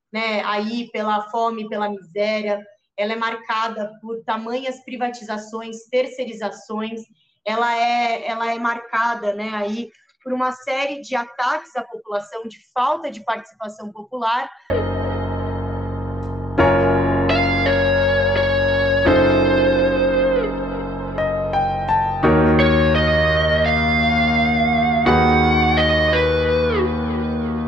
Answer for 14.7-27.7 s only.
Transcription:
Already playing: F#1 F#2 D#4 F4 A4 C5
16.58 F#1 F#2 C#4 F4 A#4 C#5
17.30 F5
17.66 C#5
18.37 C#5
19.05 F#1 F#2 D#4 F4 A4 C5
21.18 D#5
21.53 G5
21.89 A5
22.23 D#2 D#3 D#4 F#4 A#4 C#5
22.60 C#5
22.95 D#5
23.66 F5
25.05 D#2 D#3 D#4 F#4 G#4 B4 F#5
25.77 D#5
26.13 B4

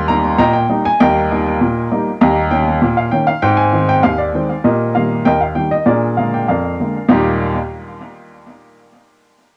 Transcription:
Already playing: D#2 C6
0.08 G3 A#3 D#4 A#5
0.38 A#2 D#5 G5 A#5
0.53 G5
0.69 G3 A#3 D#4
0.85 G#5
1.00 D#2 G3 A#4 D#5 G5
1.31 G3 A#3 D#4
1.61 A#2
1.91 G3 A#3 D#4
2.21 D#2 G3 D#5 G5 A#5
2.51 D#3 A#3 C#4 G5
2.82 A#2
2.97 F5
3.12 D#3 A#3 C#4 G5
3.27 F5
3.42 G#2 C4 G5
3.57 G#5
3.73 D#3 G#3 C4
3.89 G5
4.03 D#2 F5
4.18 D5
4.35 D#3 G#3 C4
4.64 A#2 G4 A#4 D#5
4.95 D#3 G3 A#3 F5
5.25 D#2 A#4 D#5 G5
5.41 F5
5.55 D#3 G3 A#3 G5
5.71 D#5
5.86 A#2 D4 G#4 A#4 D5
6.17 D3 G#3 A#3 F5
6.34 G5
6.48 F2 A#4 D5 F5
6.80 D3 G#3 A#3
7.09 D#2 A#2 G3 A#3 D#4 G4 D#5

